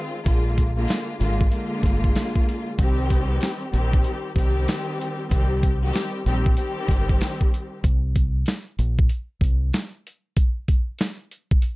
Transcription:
Already playing: string section D#3 G#3 C4 F4
0.25 fingered electric bass A#1, string section D3 G#3 A#3 F4, kick, closed hi-hat
0.58 kick, closed hi-hat
0.77 string section D3 G#3 A#3 F4
0.88 snare, closed hi-hat
1.21 fingered electric bass G#1, string section D3 G#3 A#3 F4, closed hi-hat
1.41 kick
1.51 string section D3 G#3 A#3 F4, closed hi-hat
1.83 fingered electric bass G1, kick, snare, closed hi-hat
2.04 kick
2.15 snare, closed hi-hat
2.35 kick
2.49 closed hi-hat
2.78 fingered electric bass C2, string section D#3 G3 C4 G4, kick, closed hi-hat
3.10 kick, closed hi-hat
3.41 snare, closed hi-hat
3.73 fingered electric bass A#1, string section D#3 G3 C4 G4, closed hi-hat
3.93 kick
4.04 closed hi-hat
4.36 fingered electric bass C2, string section D#3 G3 C4 G4, kick, closed hi-hat
4.68 snare, closed hi-hat
5.01 closed hi-hat
5.30 fingered electric bass C2, string section D#3 G3 C4 G4, kick, closed hi-hat
5.63 kick, closed hi-hat
5.83 string section D#3 G3 C4 G4
5.93 snare, closed hi-hat
6.26 fingered electric bass A#1, string section D#3 G3 C4 G4, closed hi-hat
6.46 kick
6.57 string section D#3 G3 C4 G4, closed hi-hat
6.88 fingered electric bass G1, kick, snare, closed hi-hat
7.09 kick
7.21 snare, closed hi-hat
7.41 kick
7.54 closed hi-hat
7.84 fingered electric bass C2, kick, closed hi-hat
8.16 kick, closed hi-hat
8.46 snare, closed hi-hat
8.79 fingered electric bass A#1, closed hi-hat
8.99 kick
9.09 closed hi-hat
9.41 fingered electric bass C2, kick, closed hi-hat
9.73 snare, closed hi-hat
10.07 closed hi-hat
10.37 kick, closed hi-hat
10.68 kick, closed hi-hat
10.99 snare, closed hi-hat
11.31 closed hi-hat
11.51 kick
11.62 closed hi-hat

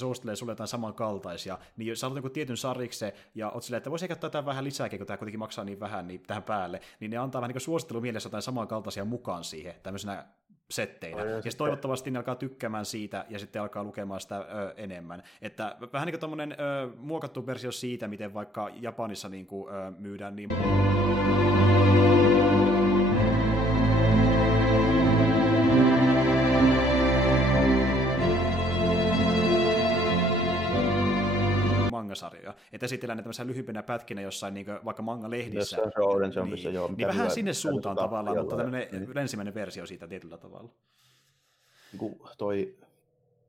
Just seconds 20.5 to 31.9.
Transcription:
20.61 double bass section G1, cello section G2, french horn section B3 F4, viola section D4, violin section F4 B4
20.94 cello section G2
21.25 cello section G2
21.57 cello section G2
21.89 cello section G2
22.20 cello section G3
22.52 cello section G2
22.83 cello section G2
23.14 double bass section A1, cello section A2, viola section C4, french horn section C4 E4, violin section E4 C5
23.47 cello section A2
23.78 cello section A2
24.10 cello section A2
24.41 cello section A2
24.73 cello section A3
25.04 cello section A2
25.36 cello section A2
25.66 double bass section C2, cello section C3, french horn section D4, violin section D5
25.99 cello section C3
26.30 cello section C3
26.62 cello section C3
26.93 cello section C3
27.25 cello section C4
27.56 cello section C3
27.88 cello section C3
28.19 double bass section F1, cello section F2, french horn section A3 F4, viola section A3, violin section F4 E5
28.51 cello section F2
28.83 cello section F2
29.14 cello section F2
29.45 cello section F2, french horn section A3 F4
29.77 cello section F3
30.09 cello section F2
30.40 cello section F2
30.72 double bass section G1, cello section G2, viola section B3, french horn section B3 F4, violin section D5
31.03 cello section G2
31.35 cello section G2
31.67 cello section G2

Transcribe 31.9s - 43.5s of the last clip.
mangasarjoja. Että esitellään ne tämmöisenä lyhyempinä pätkinä jossain niin kuin, vaikka manga-lehdissä. Niin, niin, joo, niin vähän sinne suuntaan tavallaan, mutta tämmöinen niin. ensimmäinen versio siitä tietyllä tavalla. Niin toi,